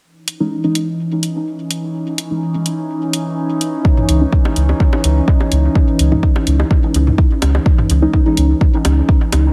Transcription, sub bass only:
X:1
M:4/4
L:1/8
Q:"Swing 16ths" 1/4=126
K:C#m
V:1 name="Sub bass" clef=bass
z8 | z8 | z C,, z C,, z C,, z C,, | z C,, z C,, z C,, z C,, |
z C,, z C,, z C,, z C,, |]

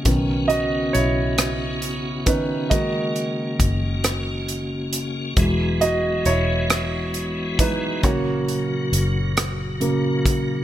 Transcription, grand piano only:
X:1
M:6/8
L:1/8
Q:3/8=45
K:F#mix
V:1 name="Grand piano"
z [Fd] [Ec]3 [DB] | [Fd]4 z2 | z [Fd] [Ec]3 [DB] | [Fc]4 z2 |]
V:2 name="Grand piano" clef=bass
[D,B,C] z4 [D,B,C] | [D,G,A,]6 | [E,F,G,]3 z2 [E,F,G,] | [C,F,A,] z3 [C,F,A,] z |]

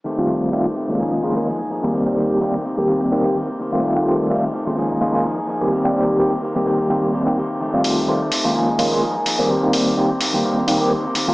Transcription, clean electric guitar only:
X:1
M:4/4
L:1/16
Q:"Swing 16ths" 1/4=127
K:Fmix
V:1 name="Clean electric guitar"
[E,A,CG]2 [E,A,CG]2 [E,A,CG]2 [E,A,CG] [A,CG] [F,B,E_A] [B,EA] [F,B,EA] [B,EA] [F,B,EA] [B,EA] [F,B,EA]2 | [E,B,CG]2 [E,B,CG]2 [E,B,CG]2 [E,B,CG] [B,CG] [E,B,CG] [B,CG] [E,B,CG] [B,CG] [E,B,CG] [B,CG] [E,B,CG]2 | [E,A,CG]2 [E,A,CG]2 [E,A,CG]2 [E,A,CG] [A,CG] [F,B,E_A] [B,EA] [F,B,EA] [B,EA] [F,B,EA] [B,EA] [F,B,EA]2 | [E,B,CG]2 [E,B,CG]2 [E,B,CG] [B,CG] [E,B,CG] [B,CG] [E,B,CG] [B,CG] [E,B,CG] [B,CG] [E,B,CG] [B,CG] [E,B,CG]2 |
[E,A,CG]2 [E,A,CG]2 [E,A,CG]2 [E,A,CG] [A,CG] [F,B,E_A] [B,EA] [F,B,EA] [B,EA] [F,B,EA] [B,EA] [F,B,EA]2 | [E,B,CG]2 [E,B,CG]2 [E,B,CG] [B,CG] [E,B,CG] [B,CG] [E,B,CG] [B,CG] [E,B,CG] [B,CG] [E,B,CG] [B,CG] [E,B,CG]2 |]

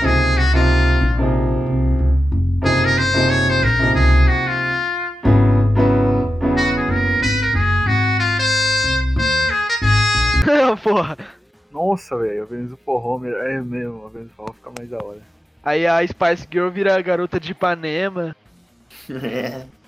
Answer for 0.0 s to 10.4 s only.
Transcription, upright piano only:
X:1
M:4/4
L:1/16
Q:"Swing 16ths" 1/4=92
K:Db
V:1 name="Upright piano"
[C,F,B,EA]2 z [C,F,B,EF]3 z [C,F,B,EA]4- [C,F,B,EA] z4 | [C,F,B,EA]2 z [C,F,B,EA]3 z [C,F,B,EA]4- [C,F,B,EA] z4 | [D,G,=B,=E^G]2 z [D,_G,B,E=B]3 z [D,G,B,E^G]4- [D,_G,B,E^G] z4 | z16 |]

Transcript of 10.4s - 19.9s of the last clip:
Porra. Nossa, velho, a Vênus do Forró é mesmo, a Vênus do Forró fica mais da hora. Aí a Spice Girl vira a garota de Ipanema. É.